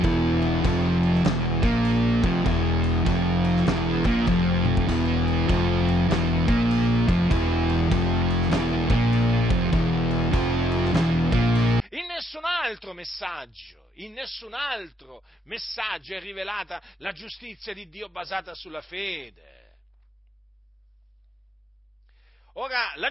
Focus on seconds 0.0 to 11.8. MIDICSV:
0, 0, Header, 1, 4, 480
1, 0, Start_track
1, 0, Tempo, 606061
1, 30, Time_signature, 4, 2, 24, 8
1, 9347, End_track
2, 0, Start_track
2, 0, Title_t, "Distorted electric guitar"
2, 0, Program_c, 0, 30
2, 24, Note_on_c, 0, 40, 93
2, 27, Note_on_c, 0, 52, 112
2, 508, Note_off_c, 0, 40, 0
2, 508, Note_on_c, 0, 41, 102
2, 515, Note_off_c, 0, 52, 0
2, 515, Note_on_c, 0, 53, 111
2, 981, Note_off_c, 0, 41, 0
2, 984, Note_off_c, 0, 53, 0
2, 984, Note_on_c, 0, 40, 100
2, 988, Note_on_c, 0, 52, 97
2, 1281, Note_off_c, 0, 40, 0
2, 1282, Note_off_c, 0, 52, 0
2, 1291, Note_on_c, 0, 46, 81
2, 1295, Note_on_c, 0, 58, 98
2, 1763, Note_off_c, 0, 46, 0
2, 1765, Note_off_c, 0, 58, 0
2, 1772, Note_on_c, 0, 41, 84
2, 1777, Note_on_c, 0, 53, 101
2, 1943, Note_off_c, 0, 41, 0
2, 1946, Note_on_c, 0, 40, 96
2, 1948, Note_off_c, 0, 53, 0
2, 1956, Note_on_c, 0, 52, 127
2, 2428, Note_off_c, 0, 40, 0
2, 2428, Note_on_c, 0, 41, 98
2, 2431, Note_off_c, 0, 52, 0
2, 2431, Note_on_c, 0, 53, 111
2, 2900, Note_off_c, 0, 41, 0
2, 2903, Note_on_c, 0, 40, 105
2, 2906, Note_off_c, 0, 53, 0
2, 2910, Note_on_c, 0, 52, 103
2, 3200, Note_off_c, 0, 40, 0
2, 3203, Note_off_c, 0, 52, 0
2, 3213, Note_on_c, 0, 46, 88
2, 3216, Note_on_c, 0, 58, 91
2, 3385, Note_off_c, 0, 46, 0
2, 3387, Note_off_c, 0, 58, 0
2, 3387, Note_on_c, 0, 41, 96
2, 3392, Note_on_c, 0, 53, 108
2, 3859, Note_off_c, 0, 41, 0
2, 3862, Note_on_c, 0, 40, 98
2, 3865, Note_off_c, 0, 53, 0
2, 3868, Note_on_c, 0, 52, 106
2, 4337, Note_off_c, 0, 40, 0
2, 4340, Note_on_c, 0, 41, 96
2, 4341, Note_off_c, 0, 52, 0
2, 4344, Note_on_c, 0, 53, 112
2, 4819, Note_off_c, 0, 41, 0
2, 4821, Note_off_c, 0, 53, 0
2, 4826, Note_on_c, 0, 40, 101
2, 4831, Note_on_c, 0, 52, 111
2, 5120, Note_off_c, 0, 40, 0
2, 5121, Note_on_c, 0, 46, 86
2, 5122, Note_off_c, 0, 52, 0
2, 5124, Note_on_c, 0, 58, 95
2, 5596, Note_off_c, 0, 46, 0
2, 5598, Note_off_c, 0, 58, 0
2, 5600, Note_on_c, 0, 41, 92
2, 5604, Note_on_c, 0, 53, 97
2, 5774, Note_off_c, 0, 41, 0
2, 5778, Note_on_c, 0, 40, 100
2, 5779, Note_off_c, 0, 53, 0
2, 5784, Note_on_c, 0, 52, 114
2, 6253, Note_off_c, 0, 40, 0
2, 6256, Note_off_c, 0, 52, 0
2, 6256, Note_on_c, 0, 41, 102
2, 6260, Note_on_c, 0, 53, 110
2, 6734, Note_off_c, 0, 41, 0
2, 6735, Note_off_c, 0, 53, 0
2, 6737, Note_on_c, 0, 40, 100
2, 6738, Note_on_c, 0, 52, 115
2, 7035, Note_off_c, 0, 40, 0
2, 7035, Note_off_c, 0, 52, 0
2, 7046, Note_on_c, 0, 46, 85
2, 7048, Note_on_c, 0, 58, 95
2, 7516, Note_on_c, 0, 41, 87
2, 7518, Note_off_c, 0, 46, 0
2, 7519, Note_off_c, 0, 58, 0
2, 7524, Note_on_c, 0, 53, 102
2, 7695, Note_off_c, 0, 41, 0
2, 7699, Note_off_c, 0, 53, 0
2, 7701, Note_on_c, 0, 40, 99
2, 7705, Note_on_c, 0, 52, 108
2, 8175, Note_off_c, 0, 40, 0
2, 8178, Note_on_c, 0, 41, 100
2, 8181, Note_off_c, 0, 52, 0
2, 8185, Note_on_c, 0, 53, 104
2, 8653, Note_off_c, 0, 41, 0
2, 8656, Note_on_c, 0, 40, 104
2, 8657, Note_off_c, 0, 53, 0
2, 8660, Note_on_c, 0, 52, 105
2, 8954, Note_off_c, 0, 40, 0
2, 8956, Note_off_c, 0, 52, 0
2, 8970, Note_on_c, 0, 46, 91
2, 8974, Note_on_c, 0, 58, 99
2, 9347, Note_off_c, 0, 46, 0
2, 9347, Note_off_c, 0, 58, 0
2, 9347, End_track
3, 0, Start_track
3, 0, Title_t, "Fingered electric bass"
3, 0, Program_c, 1, 33
3, 31, Note_on_c, 1, 28, 99
3, 480, Note_off_c, 1, 28, 0
3, 509, Note_on_c, 1, 29, 108
3, 959, Note_off_c, 1, 29, 0
3, 990, Note_on_c, 1, 28, 101
3, 1271, Note_off_c, 1, 28, 0
3, 1288, Note_on_c, 1, 34, 113
3, 1739, Note_off_c, 1, 34, 0
3, 1767, Note_on_c, 1, 29, 93
3, 1936, Note_off_c, 1, 29, 0
3, 1946, Note_on_c, 1, 28, 101
3, 2397, Note_off_c, 1, 28, 0
3, 2426, Note_on_c, 1, 29, 95
3, 2877, Note_off_c, 1, 29, 0
3, 2907, Note_on_c, 1, 28, 104
3, 3189, Note_off_c, 1, 28, 0
3, 3209, Note_on_c, 1, 34, 112
3, 3376, Note_off_c, 1, 34, 0
3, 3386, Note_on_c, 1, 29, 92
3, 3836, Note_off_c, 1, 29, 0
3, 3868, Note_on_c, 1, 28, 99
3, 4317, Note_off_c, 1, 28, 0
3, 4349, Note_on_c, 1, 29, 93
3, 4797, Note_off_c, 1, 29, 0
3, 4830, Note_on_c, 1, 28, 106
3, 5110, Note_off_c, 1, 28, 0
3, 5133, Note_on_c, 1, 34, 103
3, 5580, Note_off_c, 1, 34, 0
3, 5609, Note_on_c, 1, 29, 99
3, 5775, Note_off_c, 1, 29, 0
3, 5785, Note_on_c, 1, 28, 105
3, 6234, Note_off_c, 1, 28, 0
3, 6268, Note_on_c, 1, 29, 90
3, 6716, Note_off_c, 1, 29, 0
3, 6744, Note_on_c, 1, 28, 105
3, 7026, Note_off_c, 1, 28, 0
3, 7045, Note_on_c, 1, 34, 112
3, 7495, Note_off_c, 1, 34, 0
3, 7527, Note_on_c, 1, 29, 86
3, 7693, Note_off_c, 1, 29, 0
3, 7704, Note_on_c, 1, 28, 99
3, 8153, Note_off_c, 1, 28, 0
3, 8182, Note_on_c, 1, 29, 93
3, 8633, Note_off_c, 1, 29, 0
3, 8664, Note_on_c, 1, 28, 113
3, 8946, Note_off_c, 1, 28, 0
3, 8969, Note_on_c, 1, 34, 112
3, 9347, Note_off_c, 1, 34, 0
3, 9347, End_track
4, 0, Start_track
4, 0, Title_t, "Drums"
4, 31, Note_on_c, 9, 36, 106
4, 33, Note_on_c, 9, 49, 73
4, 110, Note_off_c, 9, 36, 0
4, 113, Note_off_c, 9, 49, 0
4, 332, Note_on_c, 9, 49, 60
4, 411, Note_off_c, 9, 49, 0
4, 511, Note_on_c, 9, 36, 112
4, 514, Note_on_c, 9, 49, 88
4, 591, Note_off_c, 9, 36, 0
4, 593, Note_off_c, 9, 49, 0
4, 816, Note_on_c, 9, 49, 62
4, 895, Note_off_c, 9, 49, 0
4, 909, Note_on_c, 9, 38, 33
4, 986, Note_on_c, 9, 49, 81
4, 988, Note_off_c, 9, 38, 0
4, 998, Note_on_c, 9, 38, 117
4, 1066, Note_off_c, 9, 49, 0
4, 1077, Note_off_c, 9, 38, 0
4, 1290, Note_on_c, 9, 49, 66
4, 1291, Note_on_c, 9, 36, 106
4, 1370, Note_off_c, 9, 36, 0
4, 1370, Note_off_c, 9, 49, 0
4, 1463, Note_on_c, 9, 49, 83
4, 1542, Note_off_c, 9, 49, 0
4, 1771, Note_on_c, 9, 36, 107
4, 1771, Note_on_c, 9, 49, 60
4, 1850, Note_off_c, 9, 36, 0
4, 1850, Note_off_c, 9, 49, 0
4, 1947, Note_on_c, 9, 36, 111
4, 1947, Note_on_c, 9, 49, 81
4, 2026, Note_off_c, 9, 36, 0
4, 2027, Note_off_c, 9, 49, 0
4, 2247, Note_on_c, 9, 49, 69
4, 2326, Note_off_c, 9, 49, 0
4, 2425, Note_on_c, 9, 49, 86
4, 2427, Note_on_c, 9, 36, 109
4, 2504, Note_off_c, 9, 49, 0
4, 2506, Note_off_c, 9, 36, 0
4, 2727, Note_on_c, 9, 49, 65
4, 2806, Note_off_c, 9, 49, 0
4, 2823, Note_on_c, 9, 38, 34
4, 2902, Note_off_c, 9, 38, 0
4, 2903, Note_on_c, 9, 49, 69
4, 2914, Note_on_c, 9, 38, 112
4, 2982, Note_off_c, 9, 49, 0
4, 2993, Note_off_c, 9, 38, 0
4, 3200, Note_on_c, 9, 49, 66
4, 3208, Note_on_c, 9, 36, 103
4, 3279, Note_off_c, 9, 49, 0
4, 3287, Note_off_c, 9, 36, 0
4, 3378, Note_on_c, 9, 49, 74
4, 3386, Note_on_c, 9, 36, 108
4, 3457, Note_off_c, 9, 49, 0
4, 3465, Note_off_c, 9, 36, 0
4, 3684, Note_on_c, 9, 48, 63
4, 3763, Note_off_c, 9, 48, 0
4, 3780, Note_on_c, 9, 36, 103
4, 3859, Note_off_c, 9, 36, 0
4, 3870, Note_on_c, 9, 36, 85
4, 3872, Note_on_c, 9, 49, 74
4, 3872, Note_on_c, 9, 55, 85
4, 3949, Note_off_c, 9, 36, 0
4, 3951, Note_off_c, 9, 49, 0
4, 3951, Note_off_c, 9, 55, 0
4, 4179, Note_on_c, 9, 49, 59
4, 4258, Note_off_c, 9, 49, 0
4, 4351, Note_on_c, 9, 36, 103
4, 4351, Note_on_c, 9, 49, 77
4, 4430, Note_off_c, 9, 36, 0
4, 4430, Note_off_c, 9, 49, 0
4, 4661, Note_on_c, 9, 49, 64
4, 4740, Note_off_c, 9, 49, 0
4, 4837, Note_on_c, 9, 49, 77
4, 4848, Note_on_c, 9, 38, 102
4, 4916, Note_off_c, 9, 49, 0
4, 4927, Note_off_c, 9, 38, 0
4, 5134, Note_on_c, 9, 36, 109
4, 5138, Note_on_c, 9, 49, 60
4, 5213, Note_off_c, 9, 36, 0
4, 5217, Note_off_c, 9, 49, 0
4, 5314, Note_on_c, 9, 49, 86
4, 5393, Note_off_c, 9, 49, 0
4, 5612, Note_on_c, 9, 36, 94
4, 5616, Note_on_c, 9, 49, 68
4, 5691, Note_off_c, 9, 36, 0
4, 5695, Note_off_c, 9, 49, 0
4, 5790, Note_on_c, 9, 36, 108
4, 5796, Note_on_c, 9, 49, 84
4, 5869, Note_off_c, 9, 36, 0
4, 5875, Note_off_c, 9, 49, 0
4, 6094, Note_on_c, 9, 49, 63
4, 6173, Note_off_c, 9, 49, 0
4, 6269, Note_on_c, 9, 36, 106
4, 6270, Note_on_c, 9, 49, 86
4, 6348, Note_off_c, 9, 36, 0
4, 6350, Note_off_c, 9, 49, 0
4, 6575, Note_on_c, 9, 49, 67
4, 6655, Note_off_c, 9, 49, 0
4, 6667, Note_on_c, 9, 38, 33
4, 6743, Note_on_c, 9, 49, 84
4, 6746, Note_off_c, 9, 38, 0
4, 6754, Note_on_c, 9, 38, 120
4, 6822, Note_off_c, 9, 49, 0
4, 6833, Note_off_c, 9, 38, 0
4, 7048, Note_on_c, 9, 36, 105
4, 7051, Note_on_c, 9, 49, 60
4, 7127, Note_off_c, 9, 36, 0
4, 7131, Note_off_c, 9, 49, 0
4, 7229, Note_on_c, 9, 49, 74
4, 7308, Note_off_c, 9, 49, 0
4, 7527, Note_on_c, 9, 36, 111
4, 7528, Note_on_c, 9, 49, 54
4, 7606, Note_off_c, 9, 36, 0
4, 7607, Note_off_c, 9, 49, 0
4, 7704, Note_on_c, 9, 36, 106
4, 7704, Note_on_c, 9, 49, 68
4, 7783, Note_off_c, 9, 36, 0
4, 7783, Note_off_c, 9, 49, 0
4, 8005, Note_on_c, 9, 49, 64
4, 8084, Note_off_c, 9, 49, 0
4, 8185, Note_on_c, 9, 36, 104
4, 8186, Note_on_c, 9, 49, 80
4, 8264, Note_off_c, 9, 36, 0
4, 8265, Note_off_c, 9, 49, 0
4, 8487, Note_on_c, 9, 49, 62
4, 8567, Note_off_c, 9, 49, 0
4, 8593, Note_on_c, 9, 38, 34
4, 8666, Note_on_c, 9, 49, 72
4, 8672, Note_off_c, 9, 38, 0
4, 8677, Note_on_c, 9, 38, 96
4, 8745, Note_off_c, 9, 49, 0
4, 8756, Note_off_c, 9, 38, 0
4, 8969, Note_on_c, 9, 36, 112
4, 8973, Note_on_c, 9, 49, 57
4, 9048, Note_off_c, 9, 36, 0
4, 9052, Note_off_c, 9, 49, 0
4, 9150, Note_on_c, 9, 49, 83
4, 9229, Note_off_c, 9, 49, 0
4, 9347, End_track
0, 0, End_of_file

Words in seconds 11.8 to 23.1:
in nessun altro messaggio, in nessun altro messaggio è rivelata la giustizia di Dio basata sulla fede. Ora, la